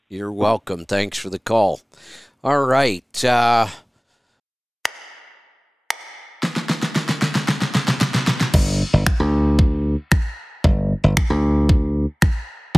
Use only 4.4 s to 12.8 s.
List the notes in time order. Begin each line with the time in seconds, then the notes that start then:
4.85 finger snap
5.90 finger snap
6.43 snare
6.56 snare
6.69 snare
6.83 snare
6.96 snare
7.09 snare
7.22 snare
7.35 snare
7.48 snare
7.62 snare
7.75 snare
7.88 snare
8.01 snare
8.14 snare
8.27 snare
8.41 snare
8.54 G1, kick, crash
8.93 G1
9.07 finger snap, kick
9.20 D2
9.59 kick
10.12 finger snap, kick
10.64 G1, kick
11.04 G1
11.17 finger snap, kick
11.30 D2
11.69 kick
12.22 finger snap, kick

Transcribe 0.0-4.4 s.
You're welcome. Thanks for the call. All right. Uh,